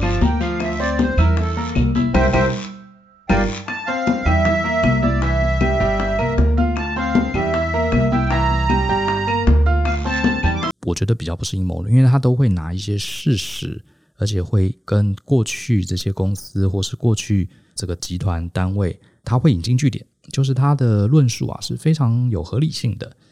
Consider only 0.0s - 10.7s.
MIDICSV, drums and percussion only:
0, 0, Header, 1, 2, 480
1, 0, Start_track
1, 0, Tempo, 385852
1, 744, Time_signature, 4, 2, 24, 8
1, 13322, End_track
2, 0, Start_track
2, 0, Title_t, "Drums"
2, 22, Note_on_c, 9, 75, 68
2, 30, Note_on_c, 9, 60, 32
2, 33, Note_on_c, 9, 63, 38
2, 146, Note_off_c, 9, 75, 0
2, 154, Note_off_c, 9, 60, 0
2, 157, Note_off_c, 9, 63, 0
2, 266, Note_on_c, 9, 60, 35
2, 266, Note_on_c, 9, 61, 74
2, 269, Note_on_c, 9, 63, 87
2, 269, Note_on_c, 9, 73, 71
2, 390, Note_off_c, 9, 60, 0
2, 390, Note_off_c, 9, 61, 0
2, 393, Note_off_c, 9, 63, 0
2, 393, Note_off_c, 9, 73, 0
2, 507, Note_on_c, 9, 73, 69
2, 511, Note_on_c, 9, 63, 34
2, 631, Note_off_c, 9, 73, 0
2, 636, Note_off_c, 9, 63, 0
2, 741, Note_on_c, 9, 75, 61
2, 748, Note_on_c, 9, 74, 68
2, 751, Note_on_c, 9, 60, 69
2, 761, Note_on_c, 9, 63, 34
2, 865, Note_off_c, 9, 75, 0
2, 872, Note_off_c, 9, 74, 0
2, 875, Note_off_c, 9, 60, 0
2, 885, Note_off_c, 9, 63, 0
2, 991, Note_on_c, 9, 60, 35
2, 1001, Note_on_c, 9, 63, 35
2, 1115, Note_off_c, 9, 60, 0
2, 1125, Note_off_c, 9, 63, 0
2, 1226, Note_on_c, 9, 73, 64
2, 1231, Note_on_c, 9, 60, 60
2, 1233, Note_on_c, 9, 63, 94
2, 1351, Note_off_c, 9, 73, 0
2, 1356, Note_off_c, 9, 60, 0
2, 1358, Note_off_c, 9, 63, 0
2, 1467, Note_on_c, 9, 60, 33
2, 1467, Note_on_c, 9, 75, 73
2, 1470, Note_on_c, 9, 73, 74
2, 1479, Note_on_c, 9, 63, 33
2, 1479, Note_on_c, 9, 64, 87
2, 1591, Note_off_c, 9, 60, 0
2, 1591, Note_off_c, 9, 75, 0
2, 1595, Note_off_c, 9, 73, 0
2, 1603, Note_off_c, 9, 63, 0
2, 1603, Note_off_c, 9, 64, 0
2, 1705, Note_on_c, 9, 74, 66
2, 1706, Note_on_c, 9, 60, 71
2, 1717, Note_on_c, 9, 63, 38
2, 1830, Note_off_c, 9, 74, 0
2, 1831, Note_off_c, 9, 60, 0
2, 1842, Note_off_c, 9, 63, 0
2, 1953, Note_on_c, 9, 60, 33
2, 1956, Note_on_c, 9, 63, 37
2, 2077, Note_off_c, 9, 60, 0
2, 2080, Note_off_c, 9, 63, 0
2, 2181, Note_on_c, 9, 75, 67
2, 2187, Note_on_c, 9, 63, 80
2, 2187, Note_on_c, 9, 73, 69
2, 2189, Note_on_c, 9, 60, 32
2, 2189, Note_on_c, 9, 61, 77
2, 2306, Note_off_c, 9, 75, 0
2, 2312, Note_off_c, 9, 63, 0
2, 2312, Note_off_c, 9, 73, 0
2, 2313, Note_off_c, 9, 60, 0
2, 2313, Note_off_c, 9, 61, 0
2, 2427, Note_on_c, 9, 73, 68
2, 2435, Note_on_c, 9, 63, 89
2, 2552, Note_off_c, 9, 73, 0
2, 2559, Note_off_c, 9, 63, 0
2, 2669, Note_on_c, 9, 74, 84
2, 2669, Note_on_c, 9, 75, 95
2, 2671, Note_on_c, 9, 60, 103
2, 2680, Note_on_c, 9, 64, 100
2, 2794, Note_off_c, 9, 74, 0
2, 2794, Note_off_c, 9, 75, 0
2, 2795, Note_off_c, 9, 60, 0
2, 2804, Note_off_c, 9, 64, 0
2, 2904, Note_on_c, 9, 75, 94
2, 2905, Note_on_c, 9, 74, 89
2, 2912, Note_on_c, 9, 60, 95
2, 2918, Note_on_c, 9, 64, 102
2, 3028, Note_off_c, 9, 75, 0
2, 3029, Note_off_c, 9, 74, 0
2, 3036, Note_off_c, 9, 60, 0
2, 3042, Note_off_c, 9, 64, 0
2, 4098, Note_on_c, 9, 60, 88
2, 4099, Note_on_c, 9, 75, 102
2, 4109, Note_on_c, 9, 64, 96
2, 4110, Note_on_c, 9, 74, 94
2, 4223, Note_off_c, 9, 60, 0
2, 4224, Note_off_c, 9, 75, 0
2, 4233, Note_off_c, 9, 64, 0
2, 4234, Note_off_c, 9, 74, 0
2, 4580, Note_on_c, 9, 60, 69
2, 4584, Note_on_c, 9, 75, 64
2, 4593, Note_on_c, 9, 63, 36
2, 4705, Note_off_c, 9, 60, 0
2, 4708, Note_off_c, 9, 75, 0
2, 4718, Note_off_c, 9, 63, 0
2, 4836, Note_on_c, 9, 63, 36
2, 4960, Note_off_c, 9, 63, 0
2, 5065, Note_on_c, 9, 60, 62
2, 5068, Note_on_c, 9, 63, 96
2, 5189, Note_off_c, 9, 60, 0
2, 5193, Note_off_c, 9, 63, 0
2, 5300, Note_on_c, 9, 75, 72
2, 5311, Note_on_c, 9, 63, 37
2, 5311, Note_on_c, 9, 64, 86
2, 5425, Note_off_c, 9, 75, 0
2, 5435, Note_off_c, 9, 63, 0
2, 5435, Note_off_c, 9, 64, 0
2, 5539, Note_on_c, 9, 60, 72
2, 5550, Note_on_c, 9, 63, 33
2, 5550, Note_on_c, 9, 64, 75
2, 5664, Note_off_c, 9, 60, 0
2, 5674, Note_off_c, 9, 63, 0
2, 5674, Note_off_c, 9, 64, 0
2, 5785, Note_on_c, 9, 63, 42
2, 5910, Note_off_c, 9, 63, 0
2, 6014, Note_on_c, 9, 75, 72
2, 6016, Note_on_c, 9, 60, 65
2, 6016, Note_on_c, 9, 61, 75
2, 6024, Note_on_c, 9, 63, 85
2, 6138, Note_off_c, 9, 75, 0
2, 6141, Note_off_c, 9, 60, 0
2, 6141, Note_off_c, 9, 61, 0
2, 6148, Note_off_c, 9, 63, 0
2, 6265, Note_on_c, 9, 63, 87
2, 6389, Note_off_c, 9, 63, 0
2, 6494, Note_on_c, 9, 60, 70
2, 6511, Note_on_c, 9, 63, 37
2, 6618, Note_off_c, 9, 60, 0
2, 6635, Note_off_c, 9, 63, 0
2, 6737, Note_on_c, 9, 60, 35
2, 6746, Note_on_c, 9, 63, 37
2, 6861, Note_off_c, 9, 60, 0
2, 6871, Note_off_c, 9, 63, 0
2, 6974, Note_on_c, 9, 75, 70
2, 6977, Note_on_c, 9, 60, 65
2, 6982, Note_on_c, 9, 63, 60
2, 7099, Note_off_c, 9, 75, 0
2, 7101, Note_off_c, 9, 60, 0
2, 7107, Note_off_c, 9, 63, 0
2, 7218, Note_on_c, 9, 60, 36
2, 7227, Note_on_c, 9, 63, 38
2, 7342, Note_off_c, 9, 60, 0
2, 7351, Note_off_c, 9, 63, 0
2, 7461, Note_on_c, 9, 60, 74
2, 7463, Note_on_c, 9, 63, 36
2, 7585, Note_off_c, 9, 60, 0
2, 7588, Note_off_c, 9, 63, 0
2, 7698, Note_on_c, 9, 75, 66
2, 7711, Note_on_c, 9, 63, 41
2, 7822, Note_off_c, 9, 75, 0
2, 7835, Note_off_c, 9, 63, 0
2, 7939, Note_on_c, 9, 60, 66
2, 7939, Note_on_c, 9, 61, 85
2, 7942, Note_on_c, 9, 63, 79
2, 8063, Note_off_c, 9, 60, 0
2, 8063, Note_off_c, 9, 61, 0
2, 8066, Note_off_c, 9, 63, 0
2, 8184, Note_on_c, 9, 60, 36
2, 8184, Note_on_c, 9, 63, 71
2, 8308, Note_off_c, 9, 60, 0
2, 8308, Note_off_c, 9, 63, 0
2, 8407, Note_on_c, 9, 75, 59
2, 8419, Note_on_c, 9, 60, 68
2, 8424, Note_on_c, 9, 63, 32
2, 8531, Note_off_c, 9, 75, 0
2, 8543, Note_off_c, 9, 60, 0
2, 8549, Note_off_c, 9, 63, 0
2, 8667, Note_on_c, 9, 63, 37
2, 8792, Note_off_c, 9, 63, 0
2, 8897, Note_on_c, 9, 63, 104
2, 8898, Note_on_c, 9, 60, 63
2, 9021, Note_off_c, 9, 63, 0
2, 9022, Note_off_c, 9, 60, 0
2, 9134, Note_on_c, 9, 75, 75
2, 9148, Note_on_c, 9, 63, 36
2, 9148, Note_on_c, 9, 64, 90
2, 9258, Note_off_c, 9, 75, 0
2, 9272, Note_off_c, 9, 63, 0
2, 9272, Note_off_c, 9, 64, 0
2, 9378, Note_on_c, 9, 60, 72
2, 9382, Note_on_c, 9, 63, 37
2, 9502, Note_off_c, 9, 60, 0
2, 9507, Note_off_c, 9, 63, 0
2, 9627, Note_on_c, 9, 63, 40
2, 9751, Note_off_c, 9, 63, 0
2, 9853, Note_on_c, 9, 75, 70
2, 9855, Note_on_c, 9, 60, 69
2, 9855, Note_on_c, 9, 61, 77
2, 9860, Note_on_c, 9, 63, 78
2, 9977, Note_off_c, 9, 75, 0
2, 9979, Note_off_c, 9, 60, 0
2, 9979, Note_off_c, 9, 61, 0
2, 9984, Note_off_c, 9, 63, 0
2, 10100, Note_on_c, 9, 63, 85
2, 10224, Note_off_c, 9, 63, 0
2, 10333, Note_on_c, 9, 60, 74
2, 10342, Note_on_c, 9, 63, 36
2, 10457, Note_off_c, 9, 60, 0
2, 10467, Note_off_c, 9, 63, 0
2, 10579, Note_on_c, 9, 60, 31
2, 10582, Note_on_c, 9, 63, 35
2, 10703, Note_off_c, 9, 60, 0
2, 10706, Note_off_c, 9, 63, 0
2, 10813, Note_on_c, 9, 75, 60
2, 10818, Note_on_c, 9, 63, 62
2, 10820, Note_on_c, 9, 60, 60
2, 10937, Note_off_c, 9, 75, 0
2, 10943, Note_off_c, 9, 63, 0
2, 10944, Note_off_c, 9, 60, 0
2, 11058, Note_on_c, 9, 60, 35
2, 11059, Note_on_c, 9, 63, 36
2, 11182, Note_off_c, 9, 60, 0
2, 11184, Note_off_c, 9, 63, 0
2, 11300, Note_on_c, 9, 60, 74
2, 11304, Note_on_c, 9, 63, 37
2, 11424, Note_off_c, 9, 60, 0
2, 11428, Note_off_c, 9, 63, 0
2, 11545, Note_on_c, 9, 63, 35
2, 11546, Note_on_c, 9, 75, 69
2, 11669, Note_off_c, 9, 63, 0
2, 11670, Note_off_c, 9, 75, 0
2, 11783, Note_on_c, 9, 60, 72
2, 11783, Note_on_c, 9, 61, 76
2, 11786, Note_on_c, 9, 63, 85
2, 11907, Note_off_c, 9, 60, 0
2, 11907, Note_off_c, 9, 61, 0
2, 11910, Note_off_c, 9, 63, 0
2, 12018, Note_on_c, 9, 60, 33
2, 12143, Note_off_c, 9, 60, 0
2, 12258, Note_on_c, 9, 60, 72
2, 12261, Note_on_c, 9, 75, 67
2, 12263, Note_on_c, 9, 74, 73
2, 12272, Note_on_c, 9, 63, 36
2, 12383, Note_off_c, 9, 60, 0
2, 12386, Note_off_c, 9, 75, 0
2, 12388, Note_off_c, 9, 74, 0
2, 12396, Note_off_c, 9, 63, 0
2, 12518, Note_on_c, 9, 63, 36
2, 12642, Note_off_c, 9, 63, 0
2, 12741, Note_on_c, 9, 63, 97
2, 12741, Note_on_c, 9, 73, 69
2, 12743, Note_on_c, 9, 60, 63
2, 12865, Note_off_c, 9, 63, 0
2, 12865, Note_off_c, 9, 73, 0
2, 12867, Note_off_c, 9, 60, 0
2, 12975, Note_on_c, 9, 75, 71
2, 12983, Note_on_c, 9, 73, 69
2, 12986, Note_on_c, 9, 63, 37
2, 12986, Note_on_c, 9, 64, 86
2, 13100, Note_off_c, 9, 75, 0
2, 13107, Note_off_c, 9, 73, 0
2, 13110, Note_off_c, 9, 63, 0
2, 13110, Note_off_c, 9, 64, 0
2, 13223, Note_on_c, 9, 60, 68
2, 13225, Note_on_c, 9, 74, 77
2, 13226, Note_on_c, 9, 63, 35
2, 13322, Note_off_c, 9, 60, 0
2, 13322, Note_off_c, 9, 63, 0
2, 13322, Note_off_c, 9, 74, 0
2, 13322, End_track
0, 0, End_of_file